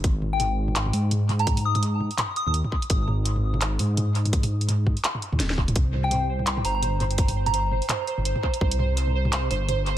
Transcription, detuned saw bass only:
X:1
M:4/4
L:1/16
Q:"Swing 16ths" 1/4=168
K:Ablyd
V:1 name="Detuned saw bass" clef=bass
A,,,8 A,,,2 A,,6- | A,,6- A,, z4 E,,2 z3 | A,,,8 A,,,2 A,,6- | A,,6- A,, z4 E,, E,,,2 E,,,2 |
C,,8 C,,2 G,,,6- | G,,,6- G,,, z4 G,,,2 z3 | C,,8 C,,2 G,,,6 |]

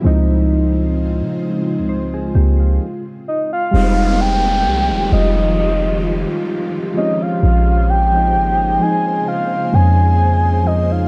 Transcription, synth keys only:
X:1
M:4/4
L:1/16
Q:"Swing 16ths" 1/4=65
K:Fm
V:1 name="Synth keys"
[F,A,CE]4- [F,A,CE] z3 [Ec] [CA] [B,G] [A,F]2 z3 | [G,A,CE]4 z2 [G,A,CF]4- [G,A,CF] z3 [F,A,CD]2- | [F,A,CD]2 z [F,A,CE]2 z [F,A,CE]2 z2 [F,A,CD]2 z2 [F,A,CE] z |]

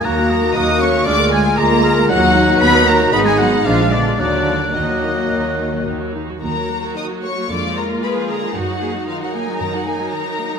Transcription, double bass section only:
X:1
M:4/4
L:1/8
Q:1/4=115
K:Ebm
V:1 name="Double bass section" clef=bass
E,,2 E,,2 =D,,2 D,,2 | E,,2 E,,2 A,,,2 B,,,2 | E,,2 E,,2 E,,2 E,,2 | E,,2 z2 F,,2 z2 |
G,,2 z2 G,,2 z2 |]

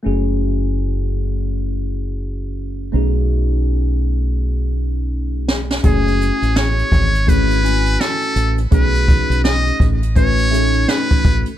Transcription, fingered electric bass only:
X:1
M:4/4
L:1/16
Q:"Swing 16ths" 1/4=83
K:F#m
V:1 name="Fingered electric bass" clef=bass
F,,,16 | B,,,16 | F,,,3 A,,,3 G,,,6 z2 A,,,2 | B,,,3 B,,,3 A,,,6 z2 A,,, z |]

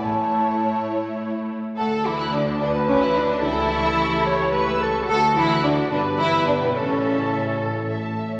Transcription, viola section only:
X:1
M:6/8
L:1/16
Q:3/8=72
K:A
V:1 name="Viola section"
[A,E]8- [A,E]2 z2 | [K:D] z6 B6 | A6 c2 B2 A2 | F6 B6 |
A8- A z3 |]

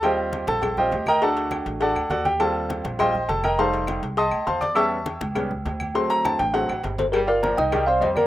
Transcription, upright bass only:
X:1
M:4/4
L:1/8
Q:1/4=203
K:Dphr
V:1 name="Upright bass" clef=bass
E,,3 B,,,3 D,,2- | D,,3 A,,,2 D,, E,,2- | E,,3 B,,,3 F,,,2- | F,,,3 C,,2 D,, =E,,2- |
=E,,3 ^C,,3 D,,2- | D,,3 A,,,2 A,,, G,,,2- | G,,,3 C,,3 F,,2 |]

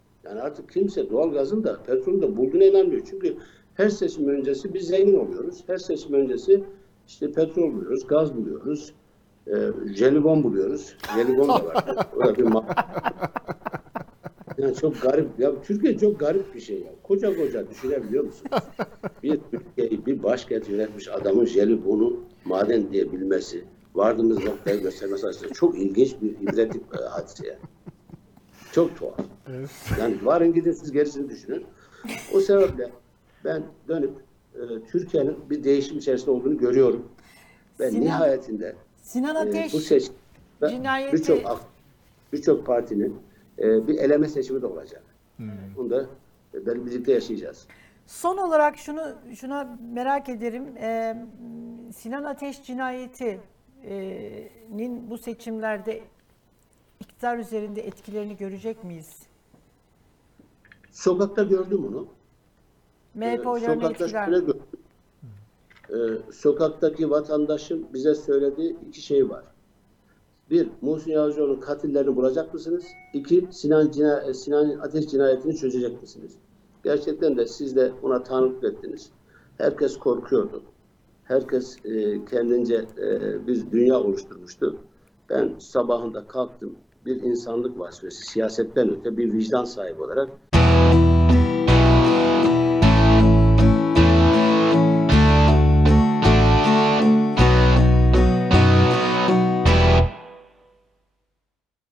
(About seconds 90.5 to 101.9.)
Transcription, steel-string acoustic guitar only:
X:1
M:6/8
L:1/8
Q:3/8=53
K:Edor
V:1 name="Steel-string acoustic guitar"
[E,,B,,E,G,B,E] [E,G,B,E] [E,G,B,E] [E,,B,,E,G,B,E] [E,G,B,E] [E,G,B,E] | [A,,E,A,CE] [A,CE] [E,A,CE] [A,,E,A,CE] [E,A,CE] [A,CE] | [D,A,DF] [A,DF] [D,A,DF] [D,A,DF] [D,A,DF] [A,DF] | [B,,F,B,^DF] [B,DF] [F,B,DF] [B,,F,B,DF] [F,B,DF] [B,DF] |
[E,,B,,E,G,B,G] z4 z |]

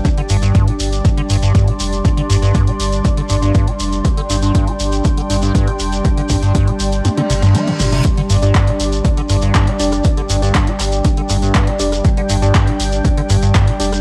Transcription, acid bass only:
X:1
M:4/4
L:1/16
Q:1/4=120
K:Cdor
V:1 name="Acid bass" clef=bass
G,, D, G,, G,, G,, C, z2 G,, D, G,, G,, G,, C, z2 | G,, D, G,, G,, G,, C, z2 G,, D, G,, G,, G,, C, z2 | G,, D, G,, G,, G,, C, z2 G,, D, G,, G,, G,, C, z2 | G,, D, G,, G,, G,, C, z2 G,, D, C, G,, B, G,, z C, |
G,, D, G,, G,, G,, C, z2 G,, D, G,, G,, G,, C, z2 | G,, D, G,, G,, G,, C, z2 G,, D, G,, G,, G,, C, z2 | G,, D, G,, G,, G,, C, z2 G,, D, G,, G,, G,, C, z2 |]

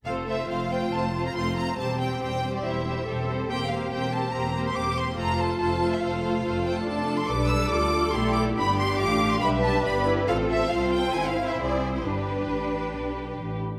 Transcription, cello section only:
X:1
M:4/4
L:1/8
Q:1/4=140
K:F
V:1 name="Cello section"
A2 F6 | C4 E2 A2 | G4 G4 | F8- |
[K:Gmix] F2 A4 A2 | G4 B4 | A2 F2 E4 | D6- D z |]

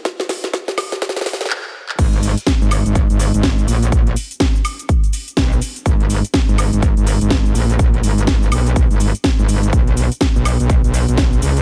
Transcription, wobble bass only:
X:1
M:4/4
L:1/16
Q:"Swing 16ths" 1/4=124
K:G#m
V:1 name="Wobble bass" clef=bass
z16 | G,,,3 z2 G,,,2 G,,,2 G,,,2 G,,,3 A,,,2- | A,,,2 z8 z2 B,,,2 z2 | G,,,3 z2 G,,,2 G,,,2 G,,,2 G,,,3 A,,,2- |
A,,,2 G,,,4 B,,,3 G,,,2 z2 G,,,3 | B,,,3 z2 B,,,2 B,,,2 B,,,2 B,,,3 C,,2 |]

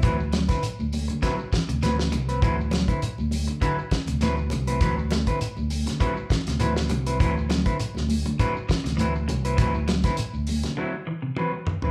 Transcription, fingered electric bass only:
X:1
M:4/4
L:1/16
Q:"Swing 16ths" 1/4=100
K:Dmix
V:1 name="Fingered electric bass" clef=bass
D,,3 D, z D,,2 D,2 z2 D,,3 C,,2 | D,,3 D, z D,,2 D,2 z2 D,,3 C,,2 | D,,3 D, z D,,2 D,2 z2 D,,3 C,,2 | D,,3 D, z D,,2 D,2 z2 D,,3 C,,2 |
D,,3 D, z D,,2 D, z8 |]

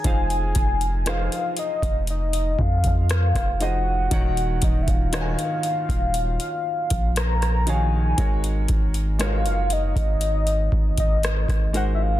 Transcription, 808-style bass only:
X:1
M:4/4
L:1/16
Q:1/4=59
K:Fphr
V:1 name="808-style bass" clef=bass
F,,,2 F,,,3 z2 F,,,3 F,,3 F,,,3 | E,,,2 E,,,3 z2 E,,,2 z2 B,,,4- B,,, | A,,,2 A,,,3 G,,,2 A,,,3 A,,,3 A,,,3 |]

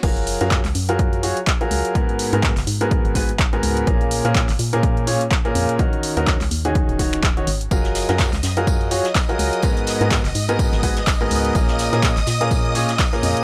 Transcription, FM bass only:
X:1
M:4/4
L:1/16
Q:"Swing 16ths" 1/4=125
K:F#
V:1 name="FM bass" clef=bass
F,,,3 F,,2 C,, F,,4- F,, z3 C,, z | z3 G,,2 F,,, G,,3 G,,,4- G,,, C,,2 | A,,,3 A,,2 G,,, A,,4- A,, z3 E,, z | z3 D,,2 C,, D,,3 D,,,4- D,,, G,,,2 |
F,,,3 F,,2 C,, F,,4- F,, z3 C,, z | z3 G,,2 F,,, G,,3 G,,,4- G,,, C,,2 | A,,,3 A,,2 G,,, A,,4- A,, z3 E,, z |]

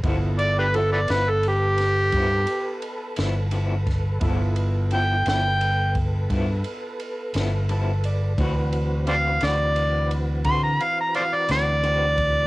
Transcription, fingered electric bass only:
X:1
M:12/8
L:1/8
Q:3/8=58
K:Gmix
V:1 name="Fingered electric bass" clef=bass
G,,,3 G,,,3 G,, z2 G,,,3 | G,,,3 G,,,3 G,, z2 G,,,3 | D,,3 D,,3 D, z2 D,,3 |]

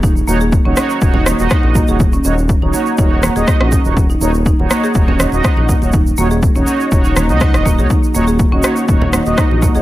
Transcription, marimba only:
X:1
M:4/4
L:1/16
Q:1/4=122
K:Ebm
V:1 name="Marimba"
E z B, A z D D z2 E B, z E z B, A | z D D z2 E B, z E z B, A z D D z | z E B, z E z B, A z D D z2 E B, z | E z B, A z D D z2 E B, z E z B, A |
E z B, A z D B, z2 E B, z E z B, A |]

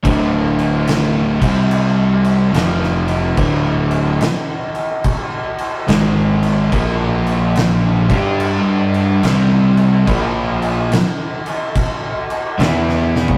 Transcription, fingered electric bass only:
X:1
M:4/4
L:1/8
Q:"Swing" 1/4=72
K:Dm
V:1 name="Fingered electric bass" clef=bass
D,,,3 C,,3 F,,,2 | D,,,2 z4 ^G,,,2 | B,,,3 G,,3 C,,2 | B,,,2 z4 E,,2 |]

